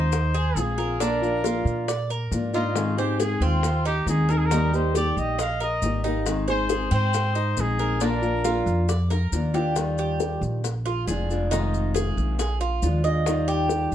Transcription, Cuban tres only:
0.00 0.33 D#4 medium
0.34 0.77 G#4 medium
0.78 0.99 A#4 medium
1.00 1.43 D4 medium
1.44 1.87 F4 medium
1.88 2.09 D5 medium
2.10 2.53 A#4 medium
2.54 2.97 D#4 medium
2.98 3.19 C5 medium
3.20 3.41 G#4 medium
3.42 3.84 C4 medium
3.85 4.28 D#4 medium
4.29 4.50 A#4 medium
4.51 4.94 D#4 medium
4.95 5.37 G4 medium
5.38 5.60 D#5 medium
5.60 6.03 A#4 medium
6.04 6.47 D#4 medium
6.48 6.69 C5 medium
6.69 6.91 G#4 medium
6.91 7.34 C4 medium
7.35 7.78 D#4 medium
7.79 8.01 A#4 medium
8.01 8.44 D4 medium
8.44 8.87 F4 medium
8.89 9.10 D5 medium
9.10 9.53 A#4 medium
9.54 9.76 G4 medium
9.99 10.41 G4 medium
10.86 11.07 F4 medium
11.07 11.50 G#4 medium
11.51 11.94 D#4 medium
11.94 12.37 G#4 medium
12.39 12.60 G#4 medium
12.61 13.03 F4 medium
13.04 13.47 D#5 medium
13.48 13.90 G4 medium

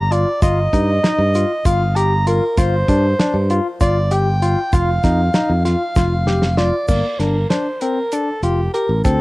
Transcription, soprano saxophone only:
0.00 0.14 A#5 medium
0.12 0.43 D5 medium
0.43 1.62 D#5 loud
1.66 1.98 F5 loud
1.96 2.27 A#5 medium
2.28 2.60 A#4 medium
2.58 3.54 C5 loud
3.82 4.14 D5 medium
4.13 4.76 G5 loud
4.75 5.65 F5 loud
5.65 6.59 F5 loud
6.58 6.87 D5 medium
6.88 7.21 D5 medium
7.20 7.50 A#4 medium
7.50 7.83 C5 medium
7.82 8.15 A#4 medium
8.13 8.43 A4 medium
8.44 8.72 G4 medium
8.74 9.02 A#4 medium
9.05 9.21 A4 medium

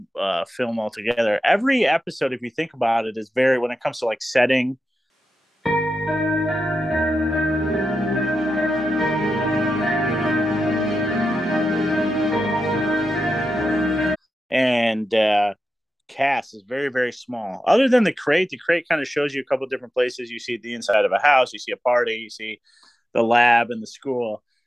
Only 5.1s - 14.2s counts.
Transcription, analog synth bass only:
5.65 6.87 G#1 medium
6.91 7.70 D#2 medium
7.74 9.01 C2 medium
8.99 9.58 G#1 loud
9.61 11.03 G#1 medium
11.07 11.87 F1 medium
11.91 12.30 G1 medium
12.33 13.53 G#1 loud
13.57 14.16 C#2 medium

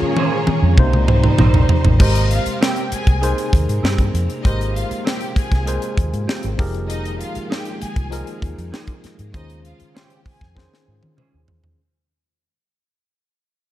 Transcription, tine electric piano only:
0.00 0.53 D#3 medium
0.00 0.53 C#4 medium
0.00 0.53 F4 medium
0.00 0.57 G#4 medium
0.00 0.54 C#5 medium
0.78 1.75 C3 loud
0.78 1.76 A#3 loud
0.78 1.76 D#4 medium
0.78 1.76 C5 loud
1.99 2.97 G#3 medium
1.99 2.98 G4 medium
1.99 2.98 A#4 medium
1.99 2.98 C5 loud
3.21 4.20 D#4 medium
3.21 4.20 G#4 loud
3.21 4.20 A#4 medium
3.21 4.21 C5 loud
4.44 5.42 G#3 medium
4.44 5.42 G4 medium
4.44 5.43 A#4 medium
4.44 5.43 C5 loud
5.66 6.58 G#3 loud
5.66 6.58 G#4 medium
5.66 6.59 A#4 medium
5.66 6.59 C5 loud
6.58 7.56 F3 medium
6.58 7.56 D#4 medium
6.58 7.57 G4 medium
6.58 7.57 G#4 medium
6.58 7.57 A#4 loud
8.11 9.09 F3 medium
8.11 9.09 D#4 medium
8.11 9.09 F4 medium
8.11 9.10 G#4 medium
8.11 9.10 A#4 loud
9.33 10.31 D#3 medium
9.33 10.32 C#4 medium
9.33 10.32 F4 medium
9.33 10.32 G#4 medium
9.33 10.32 C5 loud
10.55 11.54 D#3 loud
10.55 11.54 C#4 medium
10.55 11.54 F4 medium
10.55 11.55 G#4 medium
10.55 11.55 C5 loud

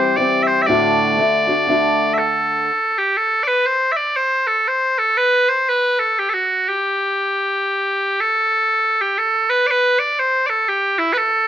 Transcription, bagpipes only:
0.00 0.16 C5 medium
0.16 0.43 D5 medium
0.43 0.47 E5 medium
0.47 0.62 C5 medium
0.62 0.66 E5 medium
0.66 2.14 D5 medium
2.14 2.18 E5 medium
2.18 2.98 A4 medium
2.98 3.17 G4 medium
3.17 3.43 A4 medium
3.43 3.48 D5 medium
3.48 3.66 B4 medium
3.66 3.92 C5 medium
3.92 3.96 E5 medium
3.96 4.16 D5 medium
4.16 4.47 C5 loud
4.47 4.68 A4 medium
4.68 4.98 C5 medium
4.98 5.17 A4 medium
5.17 5.49 B4 loud
5.49 5.69 C5 medium
5.69 5.99 B4 medium
5.99 6.19 A4 medium
6.19 6.29 G4 medium
6.29 6.34 A4 medium
6.34 6.69 F#4 medium
6.69 8.20 G4 medium
8.20 9.01 A4 medium
9.01 9.18 G4 medium
9.18 9.50 A4 medium
9.50 9.67 B4 medium
9.67 9.99 B4 medium
9.67 9.71 D5 medium
9.99 10.19 D5 medium
10.19 10.46 C5 loud
10.46 10.69 A4 medium
10.46 10.50 D5 medium
10.69 10.99 G4 medium
10.99 11.13 E4 medium
11.13 11.17 B4 medium
11.17 11.47 A4 medium

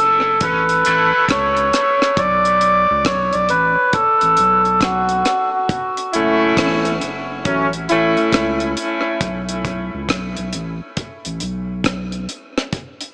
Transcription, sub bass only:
0.00 0.40 F#1 medium
0.42 0.83 A1 medium
0.87 1.12 A1 medium
1.29 1.71 C#2 medium
2.18 2.86 B1 loud
2.90 3.05 C#2 medium
3.06 3.32 B1 loud
3.34 3.49 B1 medium
3.51 3.76 A1 loud
4.22 4.37 A1 medium
4.39 4.80 B1 medium
4.81 5.23 B1 medium
6.15 6.56 F#1 loud
6.58 7.00 A1 medium
7.03 7.44 F#1 medium
7.46 7.88 A1 medium
7.91 8.17 A1 loud
8.33 8.75 C#2 medium
9.21 9.90 B1 loud
9.94 10.09 C#2 medium
10.10 10.36 B1 medium
10.38 10.53 B1 medium
10.55 10.80 A1 medium
11.26 11.41 A1 medium
11.42 11.84 B1 loud
11.85 12.27 B1 loud

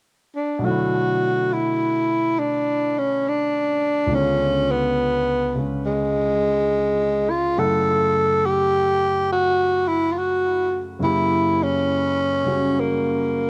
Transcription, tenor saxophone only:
0.35 0.67 D4 medium
0.65 1.55 F#4 medium
1.53 2.41 E4 medium
2.39 3.00 D4 medium
2.98 3.30 C#4 medium
3.29 4.16 D4 medium
4.14 4.73 C#4 medium
4.71 5.67 B3 medium
5.86 7.32 G#3 medium
7.30 7.61 F4 medium
7.59 8.47 A4 medium
8.46 9.30 G4 medium
9.32 9.89 F#4 medium
9.88 10.13 E4 medium
10.12 10.20 F4 soft
10.18 10.85 F#4 medium
11.04 11.64 E4 medium
11.63 12.81 C#4 medium
12.80 13.49 A#3 medium

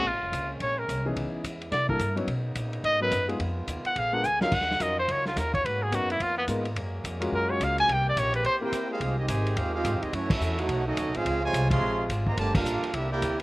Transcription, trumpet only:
0.07 0.51 F4 medium
0.62 0.80 C#5 loud
0.79 1.06 A#4 medium
1.72 1.88 D5 loud
1.89 2.15 A#4 medium
2.85 3.00 D#5 loud
3.02 3.28 B4 loud
3.86 4.00 F#5 loud
3.99 4.15 F5 loud
4.14 4.26 F#5 loud
4.25 4.41 G#5 loud
4.42 4.55 F5 loud
4.54 4.83 F#5 loud
4.82 4.98 D#5 loud
4.99 5.13 C5 medium
5.11 5.26 C#5 medium
5.27 5.40 F4 medium
5.38 5.54 A#4 medium
5.54 5.67 C#5 loud
5.65 5.84 B4 medium
5.82 5.96 G#4 medium
5.95 6.11 F#4 loud
6.11 6.24 E4 medium
6.22 6.37 F4 loud
6.38 6.44 B3 medium
7.35 7.52 A#4 medium
7.51 7.65 C#5 medium
7.63 7.79 F5 medium
7.80 7.94 G#5 loud
7.92 8.08 G5 loud
8.09 8.20 D5 loud
8.19 8.35 C#5 loud
8.35 8.45 B4 medium
8.46 8.56 C5 loud

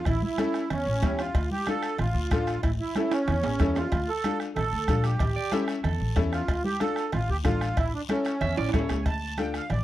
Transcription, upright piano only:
0.38 0.61 C#4 medium
0.38 0.61 E4 medium
0.38 0.61 A4 medium
1.03 1.25 C#4 medium
1.03 1.25 E4 medium
1.03 1.26 G4 medium
1.67 1.90 D4 medium
1.67 1.90 F4 medium
1.67 1.90 A4 medium
2.31 2.54 D4 medium
2.31 2.54 F4 medium
2.31 2.54 A4 medium
2.96 3.18 C#4 medium
2.96 3.18 E4 medium
2.96 3.19 A4 medium
3.60 3.82 C#4 medium
3.60 3.82 E4 medium
3.60 3.83 A4 medium
4.24 4.47 D4 medium
4.24 4.47 F4 medium
4.24 4.47 A4 medium
4.89 5.11 D4 medium
4.89 5.11 F4 medium
4.89 5.11 A4 medium
5.52 5.75 C#4 medium
5.52 5.75 E4 medium
5.52 5.75 A4 medium
6.16 6.39 C#4 medium
6.16 6.39 E4 medium
6.16 6.39 A4 medium
6.80 7.03 D4 medium
6.80 7.03 F4 medium
6.80 7.03 A4 medium
7.44 7.67 D4 medium
7.44 7.67 F4 medium
7.44 7.67 A4 medium
8.09 8.32 C#4 medium
8.09 8.32 E4 medium
8.09 8.32 A4 medium
8.73 8.96 C#4 medium
8.73 8.96 E4 medium
8.73 8.96 A4 medium
9.38 9.60 D4 medium
9.38 9.60 F4 medium
9.38 9.61 A4 medium

